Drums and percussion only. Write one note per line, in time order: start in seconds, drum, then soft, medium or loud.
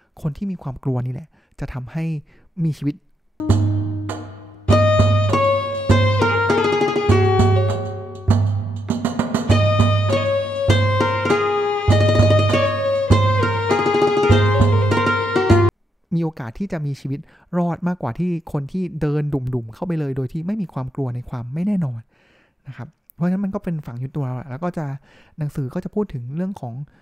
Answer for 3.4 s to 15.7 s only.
3.49 riq medium
3.49 darbuka dum loud
4.09 riq medium
4.09 darbuka tek medium
4.54 darbuka ka soft
4.68 riq medium
4.68 darbuka dum medium
4.99 riq medium
4.99 darbuka dum medium
5.29 riq soft
5.29 darbuka tek medium
5.44 riq soft
5.75 riq soft
5.89 riq medium
5.89 darbuka dum medium
6.49 riq soft
6.49 darbuka tek medium
6.94 darbuka ka soft
7.09 riq medium
7.09 darbuka dum medium
7.24 riq soft
7.39 riq medium
7.39 darbuka dum medium
7.69 riq soft
7.69 darbuka tek medium
7.83 riq soft
7.83 darbuka ka soft
8.15 riq soft
8.28 riq medium
8.28 darbuka dum medium
8.46 riq soft
8.74 riq soft
8.74 darbuka ka soft
8.89 riq medium
8.89 darbuka tek medium
9.05 riq medium
9.19 riq medium
9.19 darbuka ka soft
9.34 riq medium
9.34 darbuka ka soft
9.49 riq medium
9.49 darbuka dum medium
9.65 riq soft
9.79 riq medium
9.79 darbuka dum medium
10.09 riq soft
10.09 darbuka tek medium
10.25 riq soft
10.55 riq soft
10.68 riq medium
10.68 darbuka dum medium
11.29 riq soft
11.29 darbuka tek medium
11.74 darbuka ka soft
11.88 riq medium
11.88 darbuka dum medium
12.05 riq soft
12.18 riq medium
12.18 darbuka dum medium
12.49 riq medium
12.49 darbuka tek medium
12.65 riq soft
12.95 riq soft
13.10 riq medium
13.10 darbuka dum loud
13.69 riq soft
13.69 darbuka tek medium
14.16 darbuka ka soft
14.29 riq medium
14.29 darbuka dum medium
14.46 riq soft
14.60 riq medium
14.60 darbuka dum loud
14.90 riq soft
14.90 darbuka tek medium
15.06 riq soft
15.36 riq soft
15.50 riq medium
15.50 darbuka dum loud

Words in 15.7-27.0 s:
มีโอกาสที่จะมีชีวิตรอดมากกว่าที่คนที่เดินดุ่มๆเข้าไปเลย โดยที่ไม่มีความกลัวในความไม่แน่นอนนะครับ เพราะฉะนั้นมันก็เป็นฝั่งยุตัวเราแล้วก็จะหนังสือก็จะพูดถึงเรื่องของ